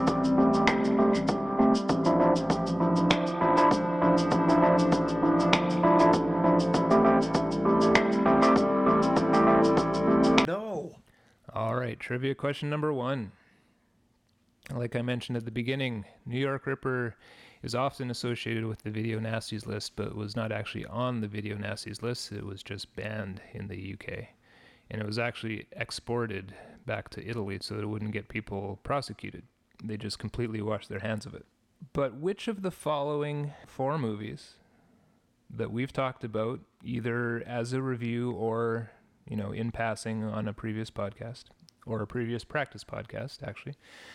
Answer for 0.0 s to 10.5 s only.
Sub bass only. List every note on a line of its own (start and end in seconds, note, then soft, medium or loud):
0.00 0.70 A1 loud
0.68 0.95 G1 medium
0.98 1.13 E1 medium
1.15 1.28 A1 medium
1.29 1.56 E1 medium
1.59 1.74 G1 loud
1.89 3.08 A1 loud
3.41 3.56 A1 medium
3.71 3.86 E1 loud
4.02 4.29 A1 medium
4.32 5.54 A1 loud
5.53 5.80 G1 medium
5.83 5.98 E1 medium
6.00 6.72 A1 medium
6.74 7.93 A1 loud
8.26 8.40 A1 medium
8.56 8.71 E1 loud
8.86 9.13 A1 medium
9.17 10.39 A1 loud
10.38 10.45 G1 medium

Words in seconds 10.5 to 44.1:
no! All right, trivia question number one. Like I mentioned at the beginning, New York Ripper is often associated with the Video Nasties list, but was not actually on the Video Nasties list. It was just banned in the UK. And it was actually exported back to Italy so that it wouldn't get people prosecuted. They just completely washed their hands of it. But which of the following four movies that we've talked about, either as a review or, you know, in passing on a previous podcast or a previous practice podcast, actually,